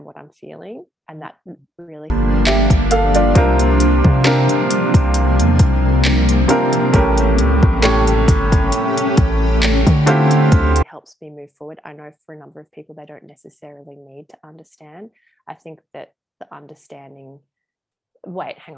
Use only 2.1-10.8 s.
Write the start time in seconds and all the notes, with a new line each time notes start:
Already playing: G1 F3 G3 A#3 D4 F4 G4 A4 C5
2.46 G4 E5, clap, closed hi-hat
2.70 G1, kick, closed hi-hat
2.91 A4 F5, closed hi-hat
3.15 F4 D5, closed hi-hat
3.35 C2 C3 A#3 C4 D4 F4 A#4, kick, closed hi-hat
3.59 closed hi-hat
3.80 closed hi-hat
4.04 C3, kick
4.24 C3 C4 D4 F4 A#4, clap, closed hi-hat
4.49 closed hi-hat
4.71 closed hi-hat
4.94 C2, kick, closed hi-hat
5.14 C4, closed hi-hat
5.39 E2, closed hi-hat
5.59 C2, kick, closed hi-hat
6.05 clap, closed hi-hat
6.29 closed hi-hat
6.48 C3 C4 D4 F4 A#4, closed hi-hat
6.73 closed hi-hat
6.93 A1 A2 A3 C#4 G4 A#4, kick, closed hi-hat
7.18 closed hi-hat
7.38 C#2, closed hi-hat
7.63 A1, kick
7.82 A2 A3 C#4 G4 C#5, clap, closed hi-hat
8.07 closed hi-hat
8.28 G1, kick, closed hi-hat
8.52 kick, closed hi-hat
8.72 closed hi-hat
8.98 closed hi-hat
9.17 A1, kick, closed hi-hat
9.63 clap, closed hi-hat
9.87 D3, kick, closed hi-hat
10.06 D3 F3 A3 C4 E4 F4 G4 E5, closed hi-hat
10.31 closed hi-hat
10.52 D2, kick, closed hi-hat
10.76 closed hi-hat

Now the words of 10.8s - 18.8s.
helps me move forward. I know for a number of people, they don't necessarily need to understand. I think that the understanding, wait, hang